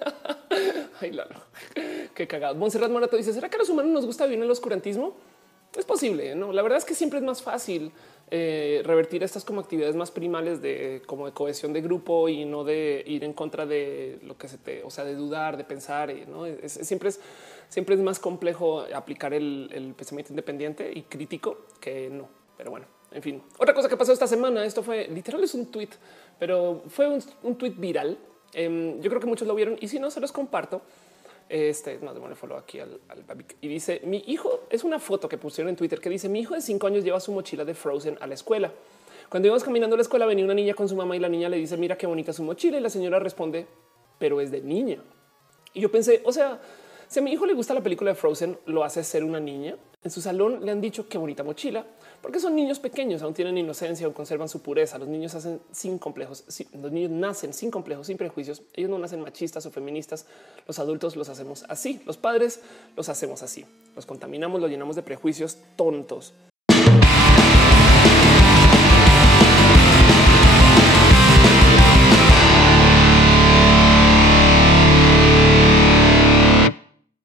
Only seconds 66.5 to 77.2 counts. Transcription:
66.69 snare medium
66.87 mid tom medium
67.02 67.15 D1 medium
67.02 67.19 D2 medium
67.02 67.19 A2 medium
67.02 67.17 D3 medium
67.02 kick loud
67.02 open hi-hat medium
67.18 67.33 D1 medium
67.18 67.34 D2 medium
67.18 67.35 A2 medium
67.18 67.36 D3 medium
67.18 open hi-hat medium
67.29 kick medium
67.36 67.50 D1 medium
67.36 67.53 D2 medium
67.36 67.53 A2 medium
67.36 67.52 D3 medium
67.36 snare loud
67.36 open hi-hat medium
67.53 67.67 D1 medium
67.53 67.68 D2 medium
67.53 67.69 A2 medium
67.53 67.70 D3 medium
67.53 kick medium
67.53 open hi-hat medium
67.70 67.84 D1 medium
67.70 67.87 D2 medium
67.70 67.86 A2 loud
67.70 67.86 D3 loud
67.70 kick loud
67.70 open hi-hat medium
67.87 68.01 D1 medium
67.87 68.03 D2 medium
67.87 68.04 A2 medium
67.87 68.04 D3 medium
67.87 kick medium
67.87 open hi-hat medium
68.04 68.18 D1 medium
68.04 68.21 D2 medium
68.04 68.21 A2 medium
68.04 68.20 D3 medium
68.04 snare loud
68.04 open hi-hat medium
68.21 68.35 D1 medium
68.21 68.38 D2 medium
68.21 68.38 A2 medium
68.21 68.38 D3 medium
68.21 open hi-hat medium
68.38 68.52 G1 medium
68.38 68.55 G2 medium
68.38 68.55 D3 medium
68.38 68.54 G3 medium
68.38 kick loud
68.38 open hi-hat medium
68.55 68.68 G1 medium
68.55 68.71 G2 medium
68.55 68.72 D3 medium
68.55 68.73 G3 medium
68.55 open hi-hat medium
68.64 kick medium
68.72 68.86 G1 medium
68.72 68.89 G2 medium
68.72 68.89 D3 medium
68.72 68.88 G3 medium
68.72 snare loud
68.72 open hi-hat medium
68.89 69.03 G1 medium
68.89 69.05 G2 medium
68.89 69.06 D3 medium
68.89 69.07 G3 medium
68.89 kick medium
68.89 open hi-hat soft
69.06 69.20 G1 medium
69.06 69.24 G2 medium
69.06 69.23 D3 loud
69.06 69.23 G3 loud
69.06 kick loud
69.06 open hi-hat medium
69.24 69.37 G1 medium
69.24 69.40 G2 medium
69.24 69.41 D3 medium
69.24 69.41 G3 medium
69.24 kick medium
69.24 open hi-hat medium
69.41 69.54 E1 medium
69.41 69.58 G2 medium
69.41 69.57 D3 medium
69.41 69.56 G3 medium
69.41 snare loud
69.41 open hi-hat medium
69.58 69.71 G1 medium
69.58 69.75 G2 medium
69.58 69.74 D3 medium
69.58 69.74 G3 loud
69.58 open hi-hat medium
69.75 69.88 F1 medium
69.75 69.92 F2 medium
69.75 69.92 C3 medium
69.75 69.91 F3 loud
69.75 kick loud
69.75 open hi-hat medium
69.92 70.05 F1 medium
69.92 70.09 F2 medium
69.92 70.09 C3 medium
69.92 70.10 F3 medium
69.92 open hi-hat medium
70.01 kick medium
70.09 70.22 F1 medium
70.09 70.26 F2 medium
70.09 70.26 C3 medium
70.09 70.25 F3 medium
70.09 snare loud
70.09 open hi-hat medium
70.26 70.39 F1 medium
70.26 70.42 F2 medium
70.26 70.43 C3 medium
70.26 70.43 F3 medium
70.26 kick medium
70.26 open hi-hat medium
70.43 70.56 F1 medium
70.43 70.61 F2 medium
70.43 70.61 C3 loud
70.43 70.60 F3 loud
70.43 kick loud
70.43 open hi-hat medium
70.60 70.73 F1 medium
70.60 70.76 F2 medium
70.60 70.77 C3 medium
70.60 70.77 F3 medium
70.60 kick medium
70.60 open hi-hat medium
70.77 70.89 F1 medium
70.77 70.93 F2 medium
70.77 70.93 C3 medium
70.77 70.93 F3 medium
70.77 snare loud
70.77 open hi-hat medium
70.94 71.07 F1 medium
70.94 71.10 F2 medium
70.94 71.09 C3 medium
70.94 71.10 F3 medium
70.94 open hi-hat medium
71.10 71.24 C2 medium
71.10 71.28 C3 medium
71.10 71.28 G3 medium
71.10 71.27 C4 loud
71.10 kick loud
71.10 open hi-hat medium
71.28 71.41 C2 medium
71.28 71.44 C3 medium
71.28 71.45 G3 medium
71.28 71.45 C4 medium
71.28 open hi-hat medium
71.36 kick medium
71.44 71.58 C2 medium
71.44 71.61 C3 medium
71.44 71.61 G3 medium
71.44 71.60 C4 medium
71.44 snare loud
71.44 open hi-hat medium
71.61 71.74 C2 medium
71.61 71.76 C3 medium
71.61 71.77 G3 medium
71.61 71.77 C4 medium
71.61 kick medium
71.61 open hi-hat medium
71.77 71.91 C2 medium
71.77 71.95 C3 loud
71.77 71.94 G3 loud
71.77 71.94 C4 loud
71.77 kick loud
71.77 open hi-hat medium
71.95 72.07 C2 medium
71.95 72.11 C3 medium
71.95 72.11 G3 medium
71.95 72.11 C4 medium
71.95 kick medium
71.95 open hi-hat medium
72.12 72.25 A1 medium
72.12 72.28 C3 medium
72.12 72.29 G3 medium
72.12 72.29 C4 medium
72.12 snare loud
72.12 open hi-hat medium
72.28 76.61 D1 medium
72.28 76.64 D2 medium
72.28 76.65 A2 medium
72.28 kick loud
72.28 crash medium
72.32 76.66 D3 loud

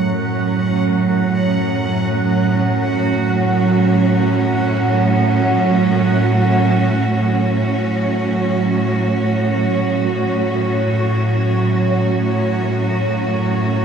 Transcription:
0.00 7.21 F#2 medium
0.00 13.85 A2 medium
0.00 7.21 F#3 medium
0.00 7.27 F#5 medium
0.07 13.85 C#4 medium
0.52 13.85 F#3 medium
2.90 13.85 F#4 medium
7.22 13.85 F#2 medium
7.22 13.85 F#3 medium
7.22 13.85 C#5 medium

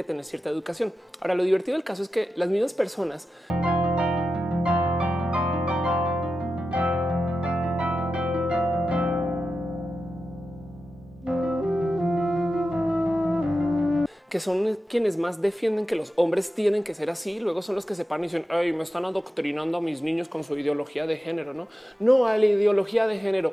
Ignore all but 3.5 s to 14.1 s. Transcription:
3.50 4.66 F2 medium
3.50 4.73 C3 medium
3.50 4.50 F3 soft
3.50 4.33 G#3 medium
3.50 5.34 C4 medium
3.50 3.82 D#4 medium
3.50 4.72 G#4 medium
3.50 3.97 A#4 medium
3.50 4.72 D5 medium
3.50 3.97 D#5 medium
3.50 3.64 F5 medium
3.50 3.97 G5 medium
3.50 3.64 G#5 medium
3.50 3.90 A#5 medium
3.63 3.99 F4 medium
3.63 4.65 C5 medium
3.63 4.65 F5 medium
3.63 4.64 C6 medium
3.67 4.72 G#5 medium
3.84 4.16 D#4 medium
3.97 4.72 F4 medium
3.97 5.86 A#4 medium
3.97 5.33 D#5 medium
3.97 5.00 G5 medium
3.97 5.00 A#5 medium
4.17 5.51 D#4 medium
4.34 4.72 G#3 medium
4.51 4.72 F3 medium
4.65 6.74 F2 medium
4.65 5.83 C5 medium
4.65 5.85 F5 medium
4.65 5.33 A5 medium
4.65 5.33 C6 loud
4.85 6.77 C3 medium
5.00 6.56 G3 medium
5.00 5.67 D5 medium
5.00 5.68 G5 medium
5.00 5.67 A#5 medium
5.00 5.60 D6 medium
5.19 6.39 A#3 soft
5.33 7.44 C4 soft
5.33 6.76 D#5 medium
5.33 5.85 A5 medium
5.33 5.84 C6 medium
5.33 6.75 D#6 medium
5.53 6.21 D#4 medium
5.67 6.04 G4 medium
5.67 6.76 D5 medium
5.67 6.72 G5 medium
5.67 6.76 A#5 medium
5.67 5.99 D6 loud
5.84 6.77 A#4 medium
5.84 6.73 C5 medium
5.84 7.43 F5 medium
5.84 9.75 C6 medium
5.88 7.42 A5 medium
6.05 6.71 G4 medium
6.22 6.77 D#4 medium
6.40 6.77 A#3 medium
6.57 10.47 G3 soft
6.71 8.95 F2 medium
6.71 8.13 G4 medium
6.71 8.13 C5 medium
6.71 7.79 G5 loud
6.77 7.79 E5 medium
6.93 8.95 C3 soft
7.10 8.71 F3 medium
7.27 7.97 A3 soft
7.43 7.79 C4 soft
7.43 8.95 A4 medium
7.43 8.50 D5 medium
7.43 8.50 F5 medium
7.43 8.94 A5 medium
7.63 8.33 E4 soft
7.79 8.15 C4 soft
7.79 8.50 B4 medium
7.79 8.13 E5 medium
7.79 8.12 G5 medium
7.79 8.94 B5 medium
7.98 8.51 A3 soft
8.14 8.89 C4 soft
8.14 8.90 G4 medium
8.14 8.90 C5 medium
8.14 8.90 E5 medium
8.14 8.89 G5 medium
8.34 8.95 E4 soft
8.49 8.95 A3 soft
8.49 12.39 F4 medium
8.49 8.94 B4 medium
8.49 12.41 F5 medium
8.54 11.27 D5 medium
8.73 8.87 F3 soft
8.88 11.26 C2 soft
8.88 11.62 F3 soft
8.88 11.27 A#3 soft
8.88 12.80 C4 soft
8.88 11.28 D4 soft
8.88 11.28 G4 medium
8.88 12.81 C5 medium
8.88 11.27 G5 medium
8.92 12.82 E5 medium
11.25 12.75 F1 soft
11.25 11.63 C4 medium
11.43 12.16 E4 soft
11.61 11.98 F3 soft
11.61 12.00 G4 medium
11.81 12.12 E3 soft
11.98 12.34 F3 soft
11.98 12.73 F4 medium
12.17 12.52 E4 soft
12.36 12.74 F3 soft
12.53 12.88 E4 soft
12.71 13.45 A1 soft
12.71 13.44 E4 medium
12.89 13.45 E4 soft
13.06 13.77 G3 soft
13.23 13.54 F3 soft
13.42 14.06 G1 soft
13.42 14.06 D4 medium
13.60 14.06 F4 soft
13.78 14.06 G3 soft
13.94 14.06 F3 soft

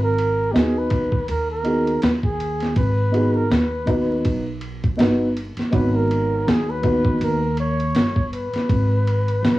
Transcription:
0.00 0.51 G#1 medium
0.00 0.53 A#4 medium
0.18 ride soft
0.52 1.25 D#2 medium
0.52 1.08 B3 medium
0.52 1.08 D#4 medium
0.52 1.09 F#4 medium
0.52 0.57 G4 medium
0.52 0.80 G#4 medium
0.52 1.09 B4 medium
0.56 snare loud
0.56 hi-hat pedal soft
0.56 ride medium
0.78 1.30 B4 medium
0.90 kick medium
0.90 ride medium
1.12 kick medium
1.28 1.99 D#2 medium
1.28 1.49 A#4 medium
1.28 ride medium
1.51 2.00 A#4 medium
1.63 1.92 B3 soft
1.63 1.93 D#4 soft
1.63 1.93 F#4 soft
1.63 1.94 G#4 medium
1.63 ride soft
1.87 ride soft
2.02 2.73 D#2 medium
2.02 2.13 B4 loud
2.02 snare medium
2.02 hi-hat pedal soft
2.02 ride medium
2.23 2.73 G#4 medium
2.23 kick medium
2.40 ride medium
2.60 snare soft
2.60 ride soft
2.76 3.47 G#1 medium
2.76 3.37 B4 loud
2.76 kick loud
2.76 ride medium
3.12 3.40 B3 medium
3.12 3.41 D#4 medium
3.12 3.41 F#4 medium
3.12 3.42 G#4 medium
3.12 ride soft
3.36 3.52 A#4 medium
3.50 4.21 D#2 medium
3.50 4.25 B4 medium
3.50 snare loud
3.50 hi-hat pedal soft
3.50 ride medium
3.85 4.41 B3 medium
3.85 4.41 D#4 medium
3.85 4.42 F#4 medium
3.85 4.43 B4 medium
3.85 kick medium
3.85 ride medium
4.25 4.96 B1 medium
4.25 kick medium
4.25 ride medium
4.61 ride soft
4.84 kick medium
4.84 ride soft
4.97 5.55 G1 medium
4.97 5.25 B3 medium
4.97 5.26 D#4 medium
4.97 5.26 F#4 medium
4.97 5.27 B4 medium
4.97 snare medium
4.97 hi-hat pedal soft
4.97 ride medium
5.37 ride medium
5.57 muted upright bass stroke soft
5.57 snare soft
5.57 ride soft
5.70 6.43 G#1 loud
5.70 6.77 B3 medium
5.70 6.77 D#4 medium
5.70 6.78 F#4 medium
5.70 5.97 B4 loud
5.70 6.78 C#5 medium
5.70 kick loud
5.70 ride medium
5.95 6.51 A#4 medium
6.11 ride soft
6.47 7.18 D#2 medium
6.47 6.72 G#4 medium
6.47 snare loud
6.47 hi-hat pedal soft
6.47 ride medium
6.70 7.26 B4 loud
6.82 7.37 B3 medium
6.82 7.38 D#4 soft
6.82 7.38 F#4 medium
6.82 7.39 B4 medium
6.82 kick medium
6.82 ride medium
7.05 kick medium
7.21 7.91 D#2 loud
7.21 7.59 A#4 medium
7.21 ride medium
7.57 8.29 C#5 loud
7.57 ride medium
7.80 ride soft
7.95 8.51 G1 medium
7.95 snare medium
7.95 hi-hat pedal medium
7.95 ride medium
8.16 kick medium
8.33 9.59 B4 medium
8.33 ride soft
8.53 muted upright bass stroke soft
8.53 snare soft
8.53 ride soft
8.69 9.40 G#1 loud
8.69 kick loud
8.69 ride medium
9.07 ride medium
9.28 ride soft
9.43 9.59 B1 medium
9.43 snare loud
9.43 hi-hat pedal soft
9.43 ride medium

